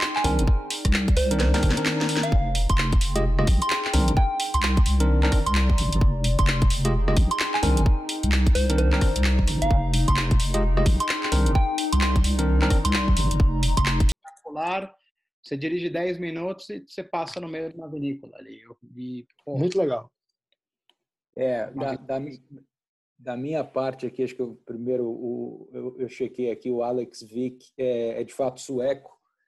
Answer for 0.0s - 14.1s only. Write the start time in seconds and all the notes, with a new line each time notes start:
Already playing: D#4 G#4 G5 C6
0.01 clap
0.16 G#5, clap
0.24 C2 D#3 C4 D4 A#4 G#5, open hi-hat
0.39 G1 D5, closed hi-hat
0.47 kick
0.70 open hi-hat
0.85 C2, kick, cross-stick, closed hi-hat
0.91 A#5, clap
1.08 kick, closed hi-hat
1.17 C2 C5, open hi-hat
1.31 D#3 C4 D4 A#4, closed hi-hat
1.40 C5, snare, closed hi-hat
1.54 D#3 C4 D4 A#4, snare, open hi-hat
1.63 G1, kick, open hi-hat
1.70 snare
1.77 D#3 C4 D4 A#4, closed hi-hat
1.86 snare, clap
2.01 snare
2.09 open hi-hat
2.17 snare
2.23 F5, closed hi-hat
2.32 F1, kick
2.55 open hi-hat
2.69 F1 G5 C6, kick, closed hi-hat
2.78 G#4, clap
2.92 kick, closed hi-hat
3.01 F1, open hi-hat
3.16 G#3 F4 G4 D#5, closed hi-hat
3.39 G#3 F4 G4 D#5, cross-stick
3.47 A#1, kick, open hi-hat
3.62 C6, closed hi-hat
3.70 clap
3.85 clap
3.93 C2 D#3 C4 D4 A#4, open hi-hat
4.08 G1, closed hi-hat
4.17 G5, kick
4.36 D5, open hi-hat
4.54 C2 C6, closed hi-hat
4.63 C6, clap
4.77 kick, closed hi-hat
4.86 C2 A#5, open hi-hat
5.00 D#3 C4 D4 A#4, closed hi-hat
5.23 D#3 C4 D4 A#4, clap
5.32 kick, cross-stick, open hi-hat
5.46 C2 C6, closed hi-hat
5.55 clap
5.70 kick
5.78 G1, open hi-hat
5.93 G1, closed hi-hat
6.01 F1 D#4, kick
6.24 open hi-hat
6.39 F1 C6, kick, closed hi-hat
6.46 G#4 G5, clap
6.62 kick, closed hi-hat
6.70 F1, open hi-hat
6.85 G#3 F4 G4 D#5, closed hi-hat
7.08 G#3 F4 G4 D#5, cross-stick
7.17 A#1, kick, open hi-hat
7.31 C6, closed hi-hat
7.40 clap
7.54 G#5, clap
7.63 C2 D#3 C4 D4 A#4 G#5, open hi-hat
7.77 G1, closed hi-hat
7.86 kick
8.09 open hi-hat
8.17 D5
8.23 C2, closed hi-hat
8.32 clap
8.47 kick, closed hi-hat
8.55 C2 C5 A#5, open hi-hat
8.70 D#3 C4 D4 A#4, closed hi-hat
8.78 C5, closed hi-hat
8.93 D#3 C4 D4 A#4, clap
9.01 kick, cross-stick, open hi-hat
9.16 C2, closed hi-hat
9.24 clap
9.39 kick
9.47 G1, cross-stick, open hi-hat
9.62 G1 F5, closed hi-hat
9.71 F1, kick
9.94 open hi-hat
10.08 F1 C6, kick, closed hi-hat
10.17 clap
10.31 kick, closed hi-hat
10.40 F1, open hi-hat
10.44 G#4 G5
10.54 G#3 F4 G4 D#5, closed hi-hat
10.77 G#3 F4 G4 D#5, cross-stick
10.86 A#1, kick, open hi-hat
11.00 C6, closed hi-hat
11.09 clap
11.23 clap
11.32 C2 D#3 C4 D4 A#4, open hi-hat
11.46 G1, closed hi-hat
11.55 G5, kick
11.78 open hi-hat
11.88 D5
11.92 C2 C6, closed hi-hat
12.01 C6, clap
12.16 kick, closed hi-hat
12.24 C2 A#5, open hi-hat
12.39 D#3 C4 D4 A#4, closed hi-hat
12.62 D#3 C4 D4 A#4, clap
12.70 kick, cross-stick, open hi-hat
12.85 C2 C6, closed hi-hat
12.93 clap
13.08 kick
13.17 G1, open hi-hat
13.31 G1, closed hi-hat
13.40 F1, kick
13.63 open hi-hat
13.77 F1 C6, kick, closed hi-hat
13.86 clap
14.00 kick, closed hi-hat
14.06 G#4, open hi-hat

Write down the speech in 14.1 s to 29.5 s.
espetacular, você dirige 10 minutos e você passa no meio de uma vinícola ali. Eu vi, Muito legal. É, da, da, da minha parte aqui, acho que o primeiro o, eu, eu chequei aqui, o Alex Vick é, é de fato sueco